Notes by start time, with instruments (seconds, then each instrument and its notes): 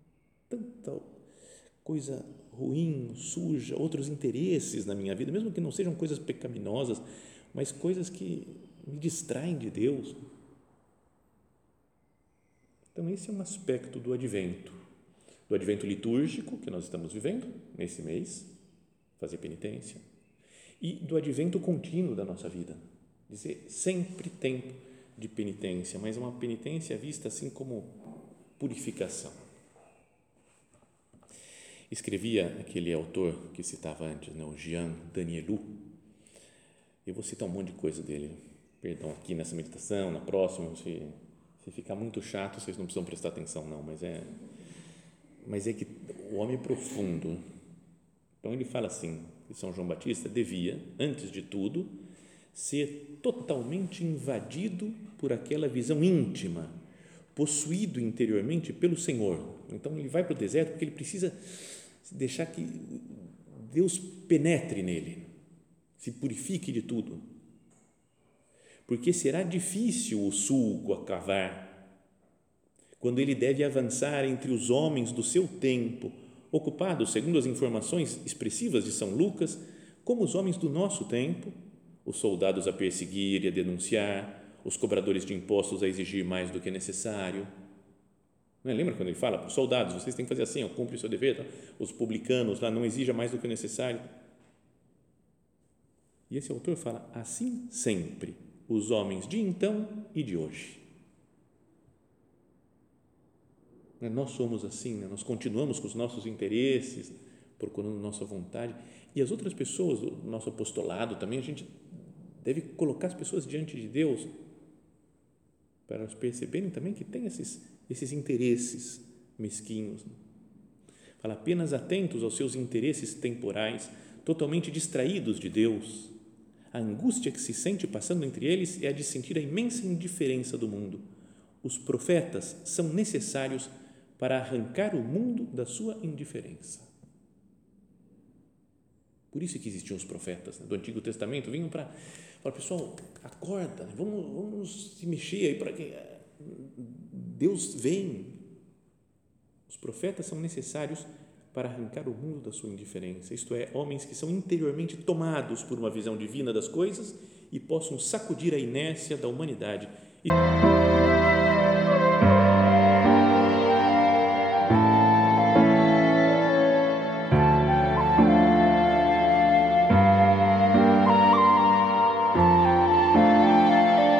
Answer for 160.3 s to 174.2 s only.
Already playing: upright piano E2, string section E2 G3 E4 C5, flute C5
160.62 upright piano G3 C4 E4, flute D5
161.05 flute E5
161.46 flute D5
161.86 flute C5
162.22 upright piano G2, string section D4 A#4, flute D5
162.30 flute C5
162.39 flute D5
162.65 flute F5
163.04 upright piano G3 A#3 D4, flute G5
163.66 flute G5
163.88 flute F5
164.52 flute G5
164.69 upright piano A2, string section E3 C#4 A4
164.75 flute A5
165.38 flute F5
165.55 upright piano E3 A3 C#4
165.61 flute E5
166.28 flute D5
166.48 flute C#5
167.31 upright piano D2, string section F3 D4 A4
167.36 flute A5
167.67 flute G5
167.96 flute C6
168.00 flute A5
168.18 upright piano F3 A3 D4
168.22 flute G5
168.27 flute F5
169.90 upright piano G2, string section G3 A#4
170.74 upright piano G3 A#3 D4, flute G5
171.06 flute A#5 C6
171.33 flute D6
171.37 flute C6
171.57 flute A#5
172.34 upright piano F2, string section F3 D4 A4, flute A5
172.65 flute G5
172.89 flute A5
173.14 upright piano F3 A3 D4, flute F5
173.43 flute G5
173.69 flute F5
173.97 flute D5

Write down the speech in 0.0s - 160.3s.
tanta coisa ruim, suja, outros interesses na minha vida, mesmo que não sejam coisas pecaminosas, mas coisas que me distraem de Deus. Então, esse é um aspecto do advento, do advento litúrgico que nós estamos vivendo nesse mês, fazer penitência, e do advento contínuo da nossa vida, dizer sempre tempo de penitência, mas uma penitência vista assim como purificação. Escrevia aquele autor que citava antes, né, o Jean Danielou. Eu vou citar um monte de coisa dele, perdão, aqui nessa meditação, na próxima, se, se ficar muito chato, vocês não precisam prestar atenção, não, mas é, mas é que o homem profundo. Então ele fala assim: que São João Batista devia, antes de tudo, ser totalmente invadido por aquela visão íntima, possuído interiormente pelo Senhor. Então ele vai para o deserto porque ele precisa deixar que Deus penetre nele, se purifique de tudo. Porque será difícil o sulco a cavar quando ele deve avançar entre os homens do seu tempo, ocupados, segundo as informações expressivas de São Lucas, como os homens do nosso tempo, os soldados a perseguir e a denunciar, os cobradores de impostos a exigir mais do que necessário. Não é? Lembra quando ele fala para os soldados, vocês têm que fazer assim, ó, cumpre o seu dever, tá? os publicanos lá não exija mais do que é necessário. E esse autor fala, assim sempre, os homens de então e de hoje. Né? Nós somos assim, né? nós continuamos com os nossos interesses, procurando nossa vontade. E as outras pessoas do nosso apostolado também, a gente deve colocar as pessoas diante de Deus para elas perceberem também que tem esses, esses interesses mesquinhos. Fala apenas atentos aos seus interesses temporais, totalmente distraídos de Deus. A angústia que se sente passando entre eles é a de sentir a imensa indiferença do mundo. Os profetas são necessários para arrancar o mundo da sua indiferença. Por isso que existiam os profetas né, do Antigo Testamento, vinham para falar, pessoal, acorda, né, vamos, vamos se mexer aí para que eh, Deus vem. Os profetas são necessários para arrancar o mundo da sua indiferença, isto é, homens que são interiormente tomados por uma visão divina das coisas e possam sacudir a inércia da humanidade e